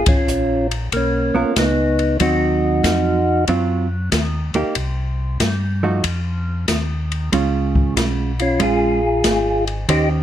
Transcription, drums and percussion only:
0.06 kick medium
0.06 ride medium
0.28 hi-hat pedal medium
0.71 ride soft
0.92 kick soft
0.92 ride medium
1.56 kick soft
1.56 snare medium
1.56 hi-hat pedal soft
1.56 ride medium
1.99 ride soft
2.20 kick soft
2.20 ride medium
2.84 kick soft
2.84 snare medium
2.84 hi-hat pedal medium
2.84 ride medium
3.48 kick soft
3.48 ride medium
4.12 kick soft
4.12 snare medium
4.12 hi-hat pedal medium
4.12 ride medium
4.54 ride soft
4.75 kick soft
4.75 ride medium
5.40 kick soft
5.40 snare medium
5.40 hi-hat pedal medium
5.40 ride medium
6.04 kick soft
6.04 ride medium
6.68 kick soft
6.68 snare medium
6.68 hi-hat pedal medium
6.68 ride medium
7.12 ride soft
7.33 kick soft
7.33 ride medium
7.75 kick medium
7.97 kick soft
7.97 snare medium
7.97 hi-hat pedal medium
7.97 ride medium
8.39 ride soft
8.60 kick soft
8.60 ride medium
9.24 kick soft
9.24 snare medium
9.24 hi-hat pedal medium
9.24 ride medium
9.67 ride soft
9.89 kick soft
9.89 ride medium

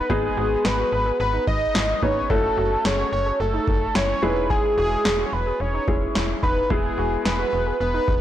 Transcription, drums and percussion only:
0.10 kick loud
0.65 snare loud
1.47 kick loud
1.75 snare loud
2.03 kick medium
2.30 kick loud
2.85 snare loud
3.68 kick loud
3.95 snare loud
4.50 kick loud
5.05 snare loud
5.88 kick loud
6.15 snare loud
6.43 kick medium
6.70 kick loud
7.25 snare loud
8.08 kick loud

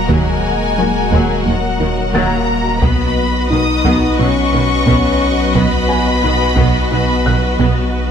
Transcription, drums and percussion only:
0.09 taiko medium
1.12 taiko medium
2.14 taiko medium
2.82 taiko loud
3.85 taiko medium
4.86 taiko medium
5.55 taiko loud
6.57 taiko medium
7.59 taiko medium

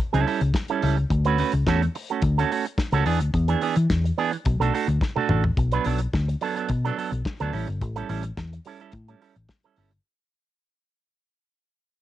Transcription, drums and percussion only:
0.14 closed hi-hat medium
0.28 open hi-hat medium
0.41 closed hi-hat soft
0.54 kick loud
0.54 snare loud
0.54 closed hi-hat medium
0.68 closed hi-hat soft
0.82 open hi-hat medium
0.97 closed hi-hat soft
1.10 kick loud
1.10 closed hi-hat medium
1.25 closed hi-hat medium
1.38 open hi-hat medium
1.52 closed hi-hat medium
1.66 kick loud
1.66 snare loud
1.66 closed hi-hat medium
1.82 closed hi-hat soft
1.95 open hi-hat medium
2.10 closed hi-hat soft
2.22 kick loud
2.22 closed hi-hat medium
2.39 closed hi-hat medium
2.52 open hi-hat medium
2.65 closed hi-hat soft
2.78 kick loud
2.78 snare loud
2.78 closed hi-hat medium
2.92 closed hi-hat soft
3.06 open hi-hat medium
3.21 closed hi-hat medium
3.34 kick loud
3.34 closed hi-hat medium
3.48 closed hi-hat medium
3.61 open hi-hat medium
3.75 closed hi-hat medium
3.90 kick loud
3.90 snare loud
3.90 closed hi-hat medium
4.05 closed hi-hat soft
4.18 open hi-hat medium
4.33 closed hi-hat soft
4.45 kick loud
4.45 closed hi-hat medium
4.61 closed hi-hat medium
4.75 open hi-hat medium
4.89 closed hi-hat soft
5.01 kick loud
5.01 snare medium
5.17 high tom medium
5.29 mid tom loud
5.44 floor tom loud
5.57 kick loud
5.57 closed hi-hat medium
5.72 closed hi-hat soft
5.84 open hi-hat medium
5.99 closed hi-hat medium
6.14 kick loud
6.14 snare loud
6.14 closed hi-hat medium
6.29 closed hi-hat soft
6.41 open hi-hat medium
6.57 closed hi-hat soft
6.69 kick loud
6.69 closed hi-hat medium
6.85 closed hi-hat soft
6.98 open hi-hat medium
7.13 closed hi-hat soft
7.25 kick loud
7.25 snare loud
7.25 closed hi-hat medium
7.40 closed hi-hat soft
7.53 open hi-hat medium
7.67 closed hi-hat soft
7.81 kick loud
7.81 closed hi-hat medium
7.96 closed hi-hat medium
8.09 open hi-hat medium
8.23 closed hi-hat medium
8.37 kick loud
8.37 snare loud
8.37 closed hi-hat medium
8.53 closed hi-hat soft
8.65 open hi-hat medium
8.80 closed hi-hat soft
8.92 kick loud
8.92 closed hi-hat medium
9.08 closed hi-hat soft
9.22 open hi-hat medium
9.36 closed hi-hat soft
9.49 kick loud
9.49 snare loud
9.49 closed hi-hat medium
9.63 closed hi-hat soft
9.76 open hi-hat medium
9.91 closed hi-hat soft

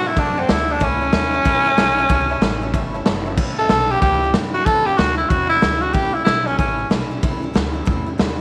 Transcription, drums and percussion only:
0.17 kick loud
0.17 open hi-hat soft
0.49 snare loud
0.49 open hi-hat medium
0.81 kick loud
0.81 open hi-hat medium
1.13 snare loud
1.13 open hi-hat medium
1.46 kick loud
1.46 open hi-hat soft
1.78 snare loud
1.78 open hi-hat medium
2.10 kick loud
2.10 open hi-hat medium
2.42 snare loud
2.42 open hi-hat soft
2.74 kick loud
2.74 open hi-hat soft
3.06 snare loud
3.06 open hi-hat soft
3.37 kick loud
3.37 crash loud
3.69 snare loud
3.69 open hi-hat medium
4.02 kick loud
4.02 open hi-hat medium
4.34 snare loud
4.34 open hi-hat medium
4.66 kick loud
4.66 open hi-hat medium
4.99 snare loud
4.99 open hi-hat medium
5.30 kick loud
5.30 open hi-hat soft
5.62 snare loud
5.62 open hi-hat medium
5.94 kick loud
5.94 open hi-hat soft
6.27 snare loud
6.27 open hi-hat medium
6.59 kick loud
6.59 open hi-hat soft
6.91 snare loud
6.91 open hi-hat medium
7.23 kick loud
7.23 open hi-hat medium
7.56 snare loud
7.56 open hi-hat soft
7.87 kick loud
7.87 open hi-hat soft
8.19 snare loud
8.19 open hi-hat soft

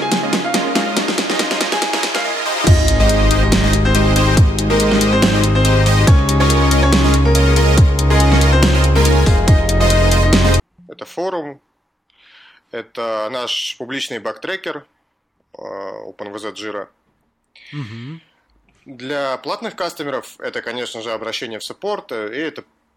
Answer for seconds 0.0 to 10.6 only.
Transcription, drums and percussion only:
0.12 snare medium
0.12 closed hi-hat medium
0.33 snare medium
0.33 closed hi-hat medium
0.54 snare medium
0.54 closed hi-hat medium
0.75 snare medium
0.75 closed hi-hat medium
0.97 snare medium
0.97 closed hi-hat medium
1.08 snare medium
1.18 snare medium
1.18 closed hi-hat medium
1.30 snare medium
1.39 snare medium
1.39 closed hi-hat medium
1.51 snare medium
1.61 snare loud
1.61 closed hi-hat medium
1.72 snare medium
1.82 snare loud
1.82 closed hi-hat medium
1.93 snare medium
2.03 snare loud
2.03 closed hi-hat medium
2.15 snare medium
2.67 kick loud
2.67 closed hi-hat medium
2.67 crash loud
2.88 closed hi-hat medium
3.09 closed hi-hat medium
3.31 closed hi-hat medium
3.52 snare loud
3.52 closed hi-hat medium
3.64 snare soft
3.73 closed hi-hat medium
3.95 closed hi-hat medium
4.16 closed hi-hat medium
4.37 kick loud
4.37 closed hi-hat medium
4.59 closed hi-hat medium
4.80 closed hi-hat medium
4.91 snare soft
5.01 closed hi-hat medium
5.22 snare loud
5.22 closed hi-hat medium
5.44 closed hi-hat medium
5.65 closed hi-hat medium
5.86 open hi-hat medium
6.07 kick loud
6.07 closed hi-hat medium
6.29 closed hi-hat medium
6.50 closed hi-hat medium
6.71 closed hi-hat medium
6.93 snare loud
6.93 closed hi-hat medium
7.04 snare soft
7.14 closed hi-hat medium
7.35 closed hi-hat medium
7.56 closed hi-hat medium
7.78 kick loud
7.78 closed hi-hat medium
7.99 closed hi-hat medium
8.20 closed hi-hat medium
8.32 snare soft
8.41 closed hi-hat medium
8.63 snare loud
8.63 closed hi-hat medium
8.84 closed hi-hat medium
9.05 closed hi-hat medium
9.26 kick medium
9.26 open hi-hat medium
9.48 kick loud
9.48 closed hi-hat medium
9.69 closed hi-hat medium
9.90 closed hi-hat medium
10.11 closed hi-hat medium
10.33 snare loud
10.33 closed hi-hat medium
10.44 snare soft
10.54 closed hi-hat medium

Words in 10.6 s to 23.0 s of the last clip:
это форум, это наш публичный бактрекер э, OpenVZ Jira. Угу. Для платных кастомеров это, конечно же, обращение в саппорт, э, и это